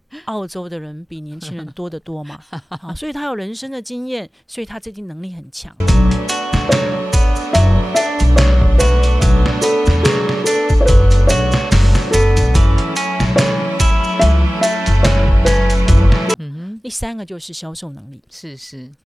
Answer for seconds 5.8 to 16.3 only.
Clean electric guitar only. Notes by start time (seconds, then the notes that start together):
5.88 F#3
6.29 F#4
6.72 F#3
7.13 B3
7.55 F#3
7.97 D4
8.39 F#3
8.80 F#4
9.21 F#3
9.63 B3
10.05 F#3
10.47 D4
10.89 F#3
11.30 F#4
11.72 F#3
12.14 B3
12.55 E3
12.96 C#4
13.38 E3
13.80 E4
14.22 E3
14.63 A3
15.05 E3
15.46 C#4
15.88 E3
16.30 E4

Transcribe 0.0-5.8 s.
澳洲的人比年轻人多得多嘛。啊，所以他有人生的经验，所以他这定能力很强。